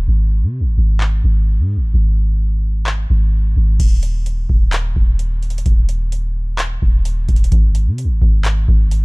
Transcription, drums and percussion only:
1.01 clap
2.87 clap
3.80 kick, closed hi-hat, crash
4.03 closed hi-hat
4.26 closed hi-hat
4.50 kick
4.73 clap, closed hi-hat
4.96 kick
5.19 closed hi-hat
5.43 closed hi-hat
5.50 closed hi-hat
5.58 closed hi-hat
5.66 kick, closed hi-hat
5.89 closed hi-hat
6.12 closed hi-hat
6.59 clap, closed hi-hat
6.82 kick
7.05 closed hi-hat
7.29 kick, closed hi-hat
7.36 closed hi-hat
7.44 closed hi-hat
7.52 kick, closed hi-hat
7.75 closed hi-hat
7.98 closed hi-hat
8.22 kick
8.45 clap, closed hi-hat
8.68 kick
8.91 closed hi-hat

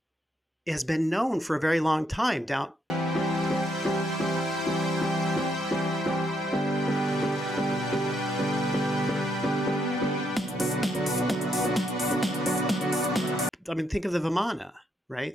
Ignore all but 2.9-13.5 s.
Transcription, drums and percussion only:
10.37 kick, snare, closed hi-hat
10.48 closed hi-hat
10.60 open hi-hat
10.72 closed hi-hat
10.83 kick, snare, closed hi-hat
10.95 closed hi-hat
11.06 open hi-hat
11.18 closed hi-hat
11.30 kick, snare, closed hi-hat
11.41 closed hi-hat
11.53 open hi-hat
11.65 closed hi-hat
11.76 kick, snare, closed hi-hat
11.88 closed hi-hat
12.00 open hi-hat
12.11 closed hi-hat
12.23 kick, snare, closed hi-hat
12.34 closed hi-hat
12.46 open hi-hat
12.58 closed hi-hat
12.69 kick, snare, closed hi-hat
12.81 closed hi-hat
12.93 open hi-hat
13.04 closed hi-hat
13.16 kick, snare, closed hi-hat
13.27 closed hi-hat
13.39 open hi-hat

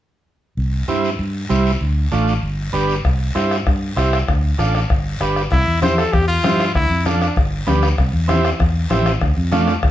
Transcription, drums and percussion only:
0.57 long guiro
0.88 short guiro
1.04 short guiro
1.19 long guiro
1.50 short guiro
1.66 short guiro
1.81 long guiro
2.12 short guiro
2.28 short guiro
2.43 long guiro
2.74 short guiro
2.89 short guiro
3.05 bombo low, bombo rim, long guiro
3.36 bombo rim, short guiro
3.51 bombo rim, short guiro
3.67 bombo low, bombo rim, long guiro
3.97 bombo rim, short guiro
4.13 bombo rim, short guiro
4.28 bombo low, bombo rim, long guiro
4.59 bombo rim, short guiro
4.75 bombo rim, short guiro
4.90 bombo low, bombo rim, long guiro
5.21 bombo rim, short guiro
5.36 bombo rim, short guiro
5.52 bombo low, bombo rim, high conga, long guiro
5.83 bombo rim, high conga, short guiro
5.98 bombo rim, short guiro
6.13 bombo low, bombo rim, high conga, long guiro
6.44 bombo rim, high conga, short guiro
6.59 bombo rim, short guiro
6.75 bombo low, bombo rim, high conga
7.06 bombo rim, high conga, short guiro
7.21 bombo rim, short guiro
7.36 bombo low, bombo rim, high conga, long guiro
7.67 bombo rim, high conga, short guiro
7.83 bombo rim, short guiro
7.98 bombo low, bombo rim, high conga, long guiro
8.29 bombo rim, high conga, short guiro
8.44 bombo rim, short guiro
8.60 bombo low, bombo rim, high conga, long guiro
8.90 bombo rim, high conga, short guiro
9.06 bombo rim, short guiro
9.21 bombo low, bombo rim, high conga, long guiro
9.52 bombo rim, high conga, short guiro
9.68 bombo rim, short guiro
9.83 bombo low, bombo rim, high conga, long guiro

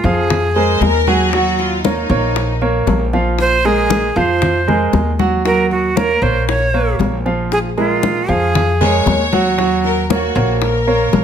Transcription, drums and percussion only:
0.05 high bongo, high conga
0.30 high bongo, high conga, low conga
0.56 high conga
0.82 high bongo, low bongo, high conga
1.07 high bongo, high conga
1.33 high bongo, high conga
1.59 high bongo, high conga
1.85 high bongo, high conga
2.11 high bongo
2.36 high bongo, high conga
2.62 high conga
2.87 high bongo, low bongo, high conga
3.13 high bongo, high conga
3.39 high bongo, high conga
3.65 high bongo, high conga
3.90 high bongo, high conga
4.16 high bongo, high conga
4.42 high bongo, high conga, low conga
4.68 high conga, low conga
4.93 high bongo, low bongo, high conga
5.19 high bongo, high conga
5.46 high bongo, high conga
5.71 high bongo, high conga
5.97 high bongo, high conga
6.23 high bongo
6.49 high bongo, high conga
6.74 high conga
7.00 high bongo, low bongo, high conga
7.26 high bongo, high conga
7.52 high bongo, high conga
7.77 high bongo, high conga
8.03 high bongo, high conga
8.29 high bongo, high conga
8.55 high bongo, high conga, low conga
8.81 high conga, low conga
9.07 high bongo, low bongo, high conga
9.33 high bongo, high conga
9.59 high bongo, high conga
9.84 high bongo, high conga
10.10 high bongo, high conga
10.36 high bongo
10.62 high bongo, high conga
10.88 high conga
11.13 high bongo, low bongo, high conga

